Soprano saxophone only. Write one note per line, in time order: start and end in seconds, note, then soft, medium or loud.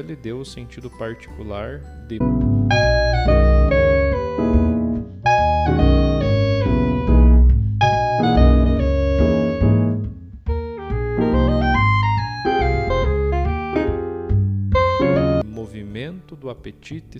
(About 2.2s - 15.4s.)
2.70 3.15 G#5 loud
3.13 3.27 F#5 loud
3.28 3.66 D#5 medium
3.71 4.15 C#5 medium
4.14 4.83 B4 medium
5.26 5.67 G#5 loud
5.66 5.78 F#5 medium
5.79 6.23 D#5 loud
6.21 6.63 C#5 medium
6.62 7.34 B4 medium
7.81 8.19 G#5 loud
8.23 8.35 F#5 medium
8.37 8.62 D#5 loud
8.66 8.81 D#5 medium
8.80 9.92 C#5 medium
10.49 10.79 A#4 medium
10.78 10.93 G4 medium
10.91 11.19 G#4 medium
11.21 11.35 A#4 medium
11.34 11.50 C5 medium
11.49 11.63 D#5 medium
11.62 11.76 G5 medium
11.75 12.02 C6 medium
12.03 12.20 A#5 loud
12.18 12.47 G#5 medium
12.46 12.63 G5 medium
12.62 12.89 F5 medium
12.90 13.06 C5 medium
13.05 13.32 G#4 medium
13.32 13.47 F4 medium
13.46 13.73 G4 medium
13.76 13.83 D#4 medium
14.75 15.04 C5 medium
15.02 15.18 C#5 medium
15.17 15.41 D#5 medium